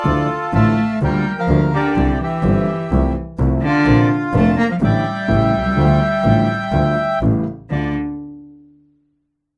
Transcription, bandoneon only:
\new Staff \with { instrumentName = "Bandoneon" } { \time 4/4 \key d \minor \tempo 4 = 126 << { d''8 r8 a''4 g''8. f''8. d''8~ | d''8 e''2 r4 d''8~ | d''8 r8 a''8 bes''16 f''16 g''2~ | g''2. r4 |
d''8 r2. r8 | } \\ { <f' a'>4 <e'' f''>4 bes'8. bes'8. g'8~ | g'8 g'2 r4 f'8~ | f'4. r8 <d'' e''>2~ | <d'' e''>2. r4 |
r1 | } >> }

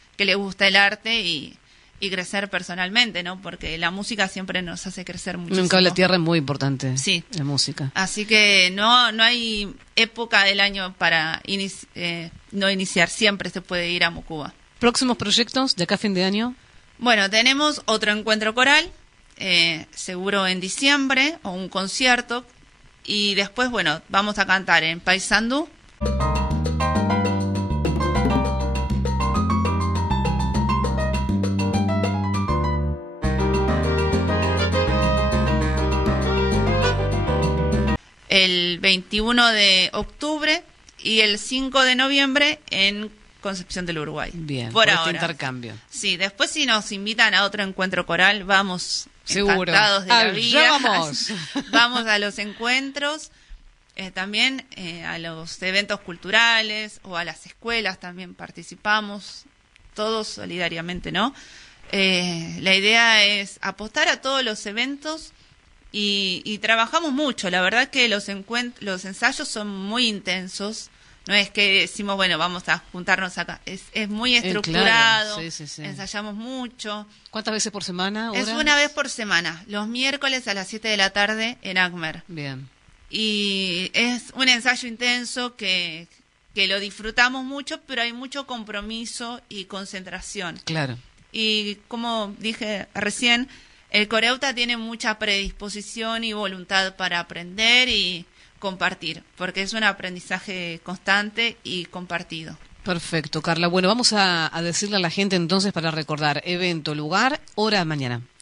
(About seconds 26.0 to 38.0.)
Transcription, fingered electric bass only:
\new Staff \with { instrumentName = "Fingered electric bass" } { \clef bass \time 4/4 \key c \minor \tempo 4 = 201 c,4. ees,4. g,4~ | g,4. d,4. c,4~ | c,4. c,4. f,4~ | f,4. c,4. c,4~ |
c,4. g,4. g,4~ | g,4. d,4. r4 | c,4. ees,4. f,4~ | f,4. c,4. c,4~ |
c,4. c,4. g,,4~ | g,,4. d,4. c,4 | }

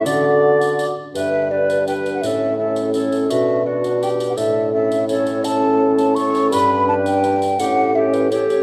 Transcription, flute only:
\new Staff \with { instrumentName = "Flute" } { \time 3/4 \key a \mixolydian \tempo 4 = 167 d'''2~ d'''8 r8 | e''4 d''4 g''8. fis''16 | e''4 e''4 cis''4 | e''4 d''4 g''8. fis''16 |
e''4 e''4 cis''4 | a''4. a''8 cis'''4 | b''4 a''8 g''4. | fis''4 e''8 b'8 cis''8 cis''8 | }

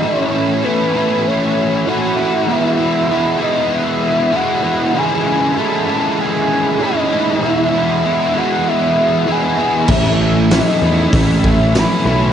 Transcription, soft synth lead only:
\new Staff \with { instrumentName = "Soft synth lead" } { \time 4/4 \key a \lydian \tempo 4 = 97 cis''4 b'4 cis''4 fis''4 | e''4. dis''8 e''4 fis''4 | gis''4 a''4 gis''4 dis''4 | e''4. fis''8 e''4 gis''4 |
e''4 dis''4 e''4 b''4 | }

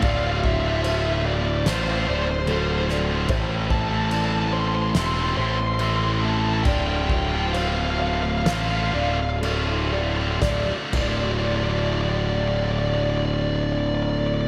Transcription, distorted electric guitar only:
\new Staff \with { instrumentName = "Distorted electric guitar" } { \time 4/4 \key d \minor \tempo 4 = 69 <d, a, d a c' f'>8. <d a c' f'>16 <d, a, d a c' f'>4 <d a c' f'>16 <d a c' f'>16 <d a c' f'>8 <d, a, d a c' f'>8 <d a c' f'>16 <d a c' f'>16 | <a, e a c' e' a'>8. <a c' e' a'>16 <a, e a c' e' a'>4 <a c' e' a'>16 <a c' e' a'>16 <a c' e' a'>8 <a, e a c' e' a'>8 <a c' e' a'>16 <a c' e' a'>16 | <d, a, d a c' f'>8. <d a c' f'>16 <d, a, d a c' f'>4 <d a c' f'>16 <d a c' f'>16 <d a c' f'>8 <d, a, d a c' f'>8 <d a c' f'>16 <d a c' f'>16 | <d, a, d a c' f'>16 r16 <d, a, d a c' f'>2.~ <d, a, d a c' f'>8 | }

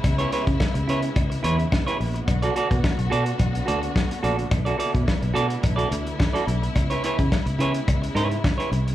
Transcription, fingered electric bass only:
\new Staff \with { instrumentName = "Fingered electric bass" } { \clef bass \time 4/4 \key b \dorian \tempo 4 = 107 cis,8 r16 cis16 r16 cis,16 cis8 cis,8 e,8 r8 bes,,8 | b,,8 r16 b,16 r16 b,,16 b,8 b,,8 d,8 r8 bes,,8 | b,,8 r16 b,16 r16 b,,16 b,8 b,,8 d,8 r8 b,,8 | cis,8 r16 cis16 r16 cis,16 cis8 cis,8 gis,8 r8 c,8 | }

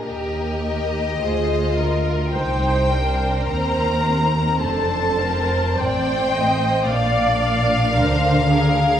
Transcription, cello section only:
\new Staff \with { instrumentName = "Cello section" } { \clef bass \time 4/4 \key ees \major \tempo 4 = 53 ees,4 d,4 c,4 ees,4 | f,4 a,4 bes,4 d4 | }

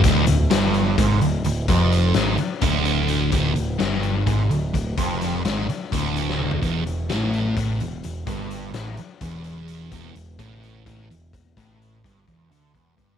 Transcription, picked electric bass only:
\new Staff \with { instrumentName = "Picked electric bass" } { \clef bass \time 7/8 \key e \minor \tempo 4 = 127 d,,8 d,,8 g,,4 aes,,8 d,,8 d,,8 | f,,4 aes,,8 r8 d,,4. | d,,8 d,,8 g,,4 aes,,8 d,,8 d,,8 | f,,4 aes,,8 r8 d,,4. |
e,,8 e,,8 a,,4 a,,8 e,,8 e,,8 | g,,4 a,,8 r8 e,,4. | e,,8 e,,8 a,,4 a,,8 e,,8 e,,8 | a,,4 g,,8 e,,8 d,8 e,,8 g,,8 | }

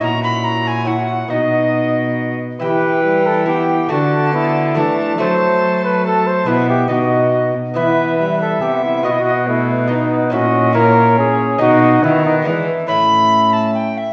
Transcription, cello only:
\new Staff \with { instrumentName = "Cello" } { \clef bass \time 3/4 \key e \minor \tempo 4 = 140 ais,2. | b,2~ b,8 r8 | e2. | d2 e4 |
fis2. | b,4 b,4. r8 | e2 c4 | b,2. |
ais,2. | b,4 dis4 e8 r8 | \key a \dorian a,2. | }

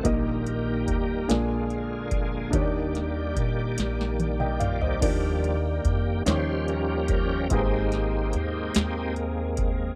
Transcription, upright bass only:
\new Staff \with { instrumentName = "Upright bass" } { \clef bass \time 6/8 \key ees \major \tempo 4. = 48 bes,,4 ees,8 bes,,4. | ees,4 bes,8 bes,,4. | ees,4 f,8 ees,4. | aes,,4 ees,8 ees,4. | }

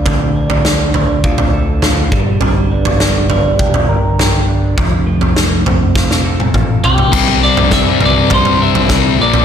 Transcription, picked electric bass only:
\new Staff \with { instrumentName = "Picked electric bass" } { \clef bass \time 4/4 \key c \mixolydian \tempo 4 = 102 d,2 d,4. g,,8 | g,,2 e,,8 g,,4. | f,,2 f,,4 a,,8 c,8 | c,4 c,4 c,16 r16 c16 r16 c,8 bes,,8 | }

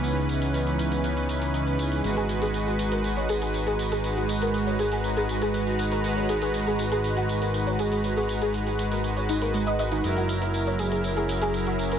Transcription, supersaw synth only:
\new Staff \with { instrumentName = "Supersaw synth" } { \time 4/4 \key gis \minor \tempo 4 = 120 <e cis' b'>1 | <gis fis' b'>1~ | <gis fis' b'>1 | <gis fis' b'>1~ |
<gis fis' b'>1 | <fis e' ais'>1 | }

